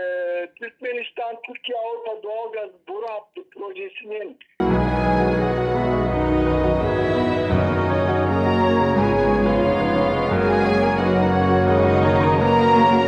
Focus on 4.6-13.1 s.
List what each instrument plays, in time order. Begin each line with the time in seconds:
Already playing: grand piano C#2 A#3 E4 F#4 G#4 A#4
4.66 double bass section B1, grand piano B1, trombone section D#3 F#3, viola section D#3 B3, cello section G#3, french horn section B3 F#4, bassoon D#4, violin section G#4 G#5, flute B4, clarinet B4
4.87 grand piano D#4
5.03 viola section E3, grand piano B4, flute C#5 D#5
5.20 grand piano F#4
5.37 trombone section D#3 F#3, cello section F#3, viola section F#3, french horn section B3 F#4, violin section F#4 F#5, grand piano G#4, flute D#5
5.57 grand piano F#4
5.74 viola section G#3, grand piano B3, flute E5
5.93 grand piano D#4
6.09 grand piano F#2, trombone section D#3 F#3, cello section D#3, viola section F#3 D#4, french horn section B3 F#4, violin section D#4 D#5, flute F#5
6.29 grand piano D#4
6.46 viola section C#4, grand piano B4
6.64 grand piano F#4
6.80 double bass section G#1, cello section E3, viola section B3, violin section E4 E5, grand piano G#4, flute C#5
6.98 grand piano F#4
7.15 grand piano B3, flute D#5
7.32 grand piano D#4
7.49 double bass section F#1, grand piano F#2, timpani F#2, trombone section C#3 F#3, cello section D#3, viola section A#3 C#4, french horn section C#4 F#4, bassoon C#4, violin section D#4 D#5, clarinet C#5, flute C#5
7.56 flute A#4
7.70 grand piano C#4
7.89 viola section D#4, grand piano C#5, flute C#5
8.09 grand piano F#4
8.27 trombone section C#3 F#3, cello section A#3, french horn section C#4 F#4, viola section C#4, grand piano G#4, violin section A#4 A#5, flute F5
8.32 flute D#5
8.45 grand piano F#4
8.63 grand piano C#4, flute C#5
8.80 grand piano C#3
8.96 double bass section G#1, grand piano G#2, trombone section C#3 B3, cello section G#3, french horn section C#4 G#4, viola section F4, violin section G#4 G#5, flute B4
9.12 grand piano C#4
9.28 grand piano C#5
9.46 cello section F3, violin section F4 F5, grand piano B4
9.63 double bass section F1, bassoon B3, viola section D#4, flute C#5, grand piano C#5
9.80 grand piano B4
9.95 grand piano C#4, viola section C#4, flute B4
10.12 grand piano G#3
10.30 double bass section F#1, grand piano F#2, trombone section C#3 A#3, cello section G#3, bassoon A#3, viola section A#3 C#4, french horn section C#4 F#4, violin section G#4 G#5, flute A#4
10.49 grand piano F#4
10.64 flute C#5, grand piano C#5
10.83 grand piano A#4
10.98 trombone section C#3 A#3, cello section F#3, viola section A#3 D#4, french horn section C#4 F#4, violin section F#4 F#5, grand piano B4, flute D#5
11.16 grand piano A#4
11.32 grand piano C#4, viola section C#4, flute C#5
11.49 grand piano F#4
11.66 grand piano C#3, cello section D#3, viola section G#3 C#4, violin section D#4 D#5, flute F#5
11.84 grand piano F#4
12.03 viola section F#3, grand piano C#5, flute A#5
12.20 grand piano A#4, flute A#5 C#6
12.37 trombone section C#3 A#3, viola section F#3, violin section A#4 A#5, grand piano B4, flute A5 A#5
12.42 viola section A#3, cello section A#3, french horn section C#4 F#4
12.59 grand piano A#4
12.76 grand piano C#4
12.93 grand piano F#4